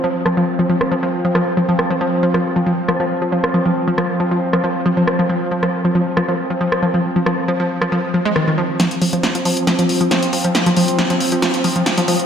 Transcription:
0.00 8.78 F3 medium
0.00 0.08 F3 medium
0.00 8.78 C4 medium
0.26 0.29 F3 medium
0.26 cross-stick medium
0.37 0.41 F3 medium
0.59 0.62 F3 medium
0.69 0.74 F3 medium
0.81 cross-stick medium
0.91 0.94 F3 medium
1.03 1.07 F3 medium
1.25 1.27 F3 medium
1.35 1.40 F3 medium
1.35 cross-stick medium
1.57 1.60 F3 medium
1.69 1.73 F3 medium
1.79 cross-stick medium
1.91 1.93 F3 medium
2.01 2.06 F3 medium
2.23 2.26 F3 medium
2.34 2.39 F3 medium
2.34 cross-stick medium
2.56 2.59 F3 medium
2.67 2.71 F3 medium
2.88 2.91 F3 medium
2.88 cross-stick medium
3.00 3.04 F3 medium
3.22 3.24 F3 medium
3.32 3.37 F3 medium
3.44 cross-stick medium
3.54 3.57 F3 medium
3.66 3.70 F3 medium
3.88 3.90 F3 medium
3.98 4.03 F3 medium
3.98 cross-stick medium
4.20 4.23 F3 medium
4.31 4.36 F3 medium
4.53 4.56 F3 medium
4.53 cross-stick medium
4.64 4.68 F3 medium
4.86 4.88 F3 medium
4.97 5.01 F3 medium
5.07 cross-stick medium
5.19 5.22 F3 medium
5.29 5.34 F3 medium
5.51 5.54 F3 medium
5.63 5.67 F3 medium
5.63 cross-stick medium
5.85 5.87 F3 medium
5.95 6.00 F3 medium
6.17 6.20 F3 medium
6.17 cross-stick medium
6.29 6.33 F3 medium
6.50 6.53 F3 medium
6.61 6.65 F3 medium
6.72 cross-stick medium
6.83 6.85 F3 medium
6.94 6.98 F3 medium
7.16 7.19 F3 medium
7.26 7.31 F3 medium
7.26 cross-stick medium
7.48 7.51 F3 medium
7.60 7.64 F3 medium
7.82 7.84 F3 medium
7.82 cross-stick medium
7.92 7.97 F3 medium
8.14 8.19 F3 medium
8.25 8.28 G#3 loud
8.36 8.41 D#3 medium
8.36 cross-stick medium
8.47 8.50 D#3 medium
8.58 8.62 F3 medium
8.80 12.25 F3 medium
8.80 8.84 F3 medium
8.80 12.25 C4 medium
8.80 snare soft
8.80 closed hi-hat medium
8.91 closed hi-hat medium
9.02 9.04 F3 medium
9.02 open hi-hat loud
9.13 9.17 F3 medium
9.13 closed hi-hat medium
9.23 snare soft
9.23 closed hi-hat medium
9.35 9.37 F3 medium
9.35 closed hi-hat medium
9.45 9.50 F3 medium
9.45 open hi-hat loud
9.57 closed hi-hat medium
9.67 9.70 F3 medium
9.67 snare medium
9.67 closed hi-hat medium
9.79 9.83 F3 medium
9.79 closed hi-hat medium
9.89 open hi-hat loud
10.01 10.03 F3 medium
10.01 closed hi-hat medium
10.11 10.16 F3 medium
10.11 snare medium
10.11 closed hi-hat medium
10.23 closed hi-hat medium
10.33 10.36 F3 medium
10.33 open hi-hat loud
10.44 10.49 F3 medium
10.44 closed hi-hat medium
10.55 snare medium
10.55 closed hi-hat medium
10.66 10.69 F3 medium
10.66 closed hi-hat medium
10.77 10.81 F3 medium
10.77 open hi-hat loud
10.88 closed hi-hat medium
10.99 11.01 F3 medium
10.99 snare medium
10.99 closed hi-hat medium
11.10 11.14 F3 medium
11.10 closed hi-hat medium
11.20 open hi-hat loud
11.32 11.35 F3 medium
11.32 closed hi-hat medium
11.42 11.47 F3 medium
11.42 snare medium
11.42 closed hi-hat medium
11.54 closed hi-hat medium
11.64 11.67 F3 medium
11.64 open hi-hat loud
11.76 11.80 F3 medium
11.76 closed hi-hat medium
11.86 snare medium
11.86 closed hi-hat medium
11.98 12.00 F3 medium
11.98 closed hi-hat medium
12.08 12.13 F3 medium
12.08 open hi-hat loud
12.19 closed hi-hat medium

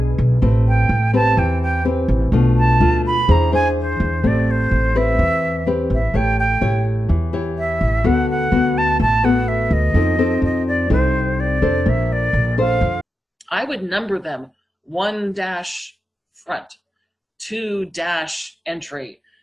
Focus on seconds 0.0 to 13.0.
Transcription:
0.00 0.14 B1 medium
0.00 0.39 B2 medium
0.00 0.38 D4 medium
0.00 0.38 G#4 medium
0.00 0.38 B4 medium
0.18 0.40 B1 loud
0.42 0.86 A1 medium
0.42 1.35 A3 medium
0.42 0.89 C4 medium
0.42 0.89 G4 medium
0.42 0.90 B4 medium
0.68 1.11 G5 medium
0.89 1.34 A1 medium
1.13 1.81 C4 medium
1.13 1.81 G4 medium
1.13 1.81 B4 medium
1.13 1.40 A5 loud
1.37 2.05 E2 medium
1.37 2.30 E3 medium
1.37 1.62 G5 medium
1.62 1.84 G5 medium
1.85 2.31 C4 medium
1.85 2.31 G4 medium
1.85 2.31 B4 medium
2.08 2.31 A1 medium
2.32 2.77 B1 medium
2.32 3.26 B2 medium
2.32 2.76 A3 medium
2.32 2.77 D4 medium
2.32 2.77 F4 medium
2.58 3.02 A5 medium
2.80 3.25 D2 medium
2.80 3.12 A3 medium
2.80 3.12 D4 medium
2.80 3.13 F4 medium
3.07 3.33 B5 loud
3.28 3.96 E2 loud
3.28 4.21 E3 medium
3.28 3.48 D4 medium
3.28 3.48 G#4 medium
3.28 3.48 C5 medium
3.28 3.54 A#5 medium
3.52 4.20 D4 medium
3.52 4.20 G#4 medium
3.52 4.20 C5 medium
3.52 3.68 G#5 loud
3.80 4.29 C5 medium
4.00 4.22 E2 medium
4.23 4.68 A1 medium
4.23 5.16 A3 medium
4.23 4.91 C4 medium
4.23 4.91 G4 medium
4.23 4.52 D5 medium
4.51 4.99 C5 medium
4.71 5.15 A1 medium
4.95 5.63 C4 medium
4.95 5.63 G4 medium
4.95 5.63 B4 medium
4.95 5.67 E5 loud
5.19 5.86 E2 medium
5.19 6.12 E3 medium
5.67 5.98 C4 medium
5.67 5.99 G4 medium
5.67 5.99 B4 medium
5.90 6.12 A1 medium
5.90 6.18 E5 medium
6.14 6.58 A1 medium
6.14 7.07 A3 medium
6.14 6.45 E4 medium
6.14 6.45 G4 soft
6.14 6.45 C#5 medium
6.14 6.39 G5 medium
6.40 6.83 G5 medium
6.61 7.06 A1 medium
6.61 7.29 E4 medium
6.61 7.29 G4 medium
6.61 7.29 C#5 medium
7.09 7.77 E2 medium
7.09 8.02 E3 medium
7.33 8.01 E4 medium
7.33 8.01 G4 medium
7.33 8.01 C#5 medium
7.59 8.08 E5 medium
7.81 8.03 A1 medium
8.04 8.49 D2 medium
8.04 8.97 D3 medium
8.04 8.48 B3 medium
8.04 8.48 F#4 medium
8.04 8.48 A4 medium
8.04 8.29 F#5 loud
8.30 8.79 F#5 loud
8.51 8.96 D2 medium
8.51 8.99 B3 medium
8.51 8.99 F#4 medium
8.51 9.00 A4 medium
8.78 9.01 A5 loud
8.99 9.67 A1 medium
8.99 9.93 A3 medium
8.99 9.26 A5 loud
9.23 9.93 B3 medium
9.23 9.93 F#4 medium
9.23 9.93 A4 medium
9.23 9.50 F#5 loud
9.48 9.75 E5 medium
9.71 9.93 D2 medium
9.71 10.44 D#5 medium
9.94 10.39 F2 medium
9.94 10.88 F3 medium
9.94 10.15 C4 medium
9.94 10.15 D#4 medium
9.94 10.15 A4 medium
10.18 10.86 C4 medium
10.18 10.87 D#4 medium
10.18 10.87 A4 medium
10.42 10.87 F2 medium
10.42 10.66 D#5 medium
10.68 10.89 D5 medium
10.90 11.58 C2 medium
10.90 11.83 C3 medium
10.90 11.58 C4 medium
10.90 11.58 D#4 medium
10.90 11.58 A4 medium
10.90 11.42 C5 medium
11.40 11.91 D5 medium
11.62 11.84 F2 medium
11.62 12.30 D4 medium
11.62 12.30 A4 medium
11.62 12.30 C5 medium
11.85 12.30 A#1 medium
11.85 12.79 A#3 medium
11.85 12.14 E5 medium
12.12 12.59 D5 medium
12.33 12.78 A#1 medium
12.58 13.01 D4 medium
12.58 13.01 A4 medium
12.58 13.01 C5 medium
12.58 13.00 F5 medium
12.81 13.01 F2 medium
12.81 13.01 F3 medium

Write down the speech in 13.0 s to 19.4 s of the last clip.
I would number them one dash front, two dash entry,